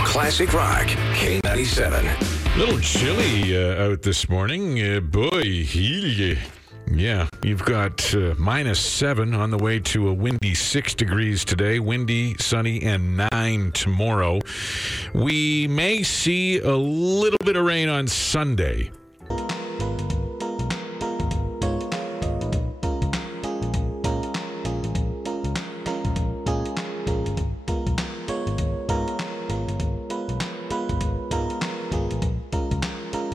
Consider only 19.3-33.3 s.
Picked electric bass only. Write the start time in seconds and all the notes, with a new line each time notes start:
19.79 G#1
19.98 G1
20.10 G#1
20.59 B1
21.01 muted picked electric bass stroke
21.20 G#1
21.31 G#1
21.61 G#2
22.22 G#1
22.41 A1
22.52 A#1
23.02 C#2
23.43 muted picked electric bass stroke
23.62 A#1
23.74 A#1
24.04 A#2
24.65 A#1
24.84 A1
24.95 A#1
25.44 C#2
25.86 muted picked electric bass stroke
26.05 A#1
26.16 A#1
26.46 A#2
27.07 A#1
27.26 G1
27.37 G#1
27.87 B1
28.28 muted picked electric bass stroke
28.47 G#1
28.59 G#1
28.89 G#2
29.49 G#1
29.68 G1
29.80 G#1
30.29 B1
30.71 muted picked electric bass stroke
30.90 G#1
31.01 G#1
31.31 G#2
31.92 G#1
32.11 A1
32.22 A#1
32.71 C#2
33.13 muted picked electric bass stroke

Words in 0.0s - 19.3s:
Classic Rock, K97. little chilly uh, out this morning. Uh, boy, he- yeah, you've got uh, minus seven on the way to a windy six degrees today, windy, sunny, and nine tomorrow. We may see a little bit of rain on Sunday.